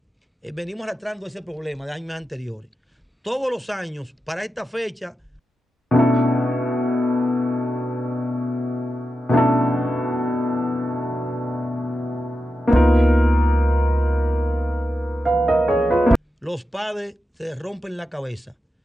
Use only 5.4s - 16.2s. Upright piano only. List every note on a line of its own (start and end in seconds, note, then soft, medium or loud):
5.91 9.27 B2 medium
5.91 9.27 A3 medium
5.91 9.28 C#4 medium
5.96 9.29 D4 medium
5.96 9.30 E4 medium
5.96 9.31 A4 medium
9.29 12.65 B2 medium
9.29 12.66 A3 medium
9.29 12.66 C#4 medium
9.34 12.67 D4 medium
9.34 12.68 E4 medium
9.34 12.69 A4 medium
12.67 16.03 A#3 medium
12.67 16.04 B3 medium
12.71 16.05 D#4 medium
12.71 15.21 F4 medium
12.76 15.22 A#4 medium
15.25 15.46 B4 soft
15.25 15.46 F5 soft
15.48 15.66 A#4 soft
15.48 15.66 D#5 medium
15.68 15.89 G#4 soft
15.68 15.88 C#5 medium
15.90 16.15 F4 soft
15.90 16.15 B4 medium
16.06 16.15 A#3 medium
16.06 16.15 C#4 medium
16.10 16.15 E4 medium
16.10 16.15 G4 medium